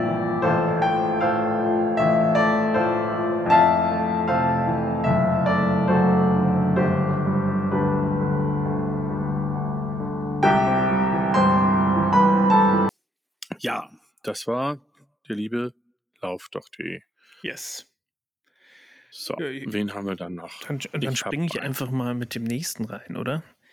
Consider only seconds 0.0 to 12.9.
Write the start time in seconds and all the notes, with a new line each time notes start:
Already playing: A#1 A#2 C4 C5 D5 E5 G5
0.06 E3
0.42 A1 F4 A4 C5
0.82 A3 G5
1.21 A2 A4 C5 F5
1.60 F3
1.97 A1 E5
2.35 A3 D5
2.74 A2 F4 A4 C5
3.14 F3
3.46 F2
3.50 E5 F5 A5
3.91 A3
4.28 C3 A4 C5 F5
4.67 E3
5.04 F#1 E5
5.46 A3 D5
5.88 F#2 F#4 A4 C5
6.35 D3
6.76 G1 G4 C5
7.26 G3
7.71 D2 D4 G4 B4
8.21 D3
8.65 D2
9.10 G3
9.55 D2
10.00 D3
10.43 C2 G4 E5 G5
10.67 C4
10.91 G3
11.13 E3
11.34 G2 C5 G5 C6
11.57 C4
11.78 G3
11.96 E3
12.13 G2 B4 B5
12.32 C4
12.50 G3 A4 A5
12.73 E3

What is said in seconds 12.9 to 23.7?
Ja, das war der liebe Laufdoch.de. Yes. So, ja, wen haben wir dann noch? Dann, dann springe ich einfach mal mit dem nächsten rein, oder?